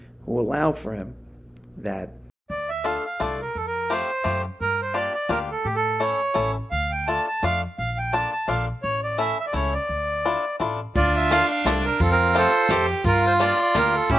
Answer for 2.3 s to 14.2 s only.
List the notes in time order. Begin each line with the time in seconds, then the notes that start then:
2.50 D2 D5
2.69 E5
2.84 A3 D4 F4 A4 F5
3.06 F5
3.20 C2 A3 D4 F4 A4 D5
3.42 A#4
3.55 F2 A4
3.67 A#4
3.90 A3 C4 F4 G4 C5
4.24 F#2 A3 C4 F4 G4
4.61 G2 A#4
4.82 C5
4.94 A#3 D4 F4 G4 D5
5.14 D5
5.29 D2 A#3 D4 F4 G4 A#4
5.51 A4
5.65 A2 G4
5.75 A4
6.00 A3 C#4 E4 A4 C#5
6.34 A1 A3 C#4 E4 A4
6.71 D2 F5
6.92 G5
7.07 A3 D4 F4 A4 A5
7.27 A5
7.43 F2 A3 D4 F4 A4 F5
7.78 A#1 F5
7.98 G5
8.13 A#3 D4 F4 A4 A5
8.32 A5
8.48 A#1 A#3 D4 F4 A4 F5
8.83 A1 C#5
9.03 D5
9.18 A3 C#4 E4 A4 E5
9.40 E5
9.47 D5
9.53 C#2 A3 C#4 E4 A4 C#5
9.74 D5
9.89 D2
10.25 D4 E4 F4 A4
10.60 A1 D4 E4 F4 A4
10.95 D2 D4 F4 D5, kick, ride
11.15 E5, ride
11.31 A3 D4 F4 A4 F5, snare, ride
11.50 F5
11.65 C2 A3 D4 F4 A4 D5, snare, ride
11.85 A#4
12.00 F2 C4 F4 A4, kick, ride
12.11 A#4
12.34 A3 C4 F4 G4 A4 C5, snare, ride
12.69 F2 A3 C4 F4 G4, snare, ride
13.04 G2 F4 A#4, kick, ride
13.24 C5, ride
13.39 A#3 D4 F4 G4 D5, snare, ride
13.62 D5
13.75 D2 A#3 D4 F4 G4 A#4, snare, ride
13.95 A4
14.10 A2 C#4 E4 G4, kick, ride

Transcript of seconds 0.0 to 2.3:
who allowed for him that